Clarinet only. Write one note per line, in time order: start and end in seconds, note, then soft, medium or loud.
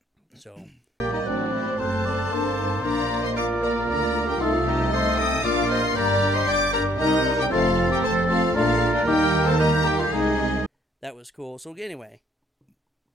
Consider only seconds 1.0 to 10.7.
1.00 1.12 G4 medium
1.14 1.19 D#4 medium
1.26 1.53 D4 soft
1.53 1.65 C4 soft
1.80 2.82 A4 medium
2.84 3.23 A#4 medium
3.24 3.36 C5 medium
3.36 3.65 D5 medium
3.63 3.89 A#4 medium
3.90 4.29 A#4 medium
4.28 4.40 G4 medium
4.41 4.52 F4 medium
4.67 4.92 D#4 medium
4.93 5.18 C5 medium
5.19 5.46 D#5 medium
5.44 5.70 D5 medium
5.71 5.82 C5 medium
5.97 6.37 A#4 medium
6.36 6.48 C5 medium
6.49 6.73 D5 medium
6.74 6.85 A#4 medium
7.01 7.38 A#4 medium
7.39 7.45 G4 medium
7.52 7.90 F4 medium
7.92 8.06 G4 medium
8.05 8.29 A4 medium
8.30 8.55 F4 medium
8.57 8.94 F4 medium
8.94 9.07 D4 medium
9.07 9.47 G4 medium
9.46 9.60 A4 medium
9.59 9.87 A#4 medium
9.85 9.98 G4 medium
9.99 10.05 F4 medium
10.12 10.47 D#4 medium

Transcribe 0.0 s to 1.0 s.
So